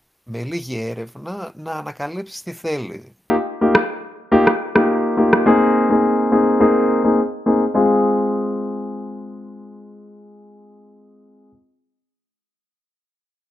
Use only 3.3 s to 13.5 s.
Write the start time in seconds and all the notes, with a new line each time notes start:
3.61 A#3 D#4 F4 G4
3.75 cross-stick
4.32 A#3 D#4 F4 G4
4.47 cross-stick
4.75 A#3 D#4 F4 G4, cross-stick
5.17 A#3 D#4 F4 G4
5.33 cross-stick
5.46 A#3 C4 D#4 G#4
5.90 A#3 C4 D#4 G#4
6.32 A#3 C4 D#4 G#4
6.60 A#3 C4 D#4 G#4
7.04 A#3 C4 D#4 G#4
7.46 A#3 C4 D#4 G#4
7.74 G#3 C4 F4 G#4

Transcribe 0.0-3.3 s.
με λίγη έρευνα να ανακαλύψεις τι θέλει.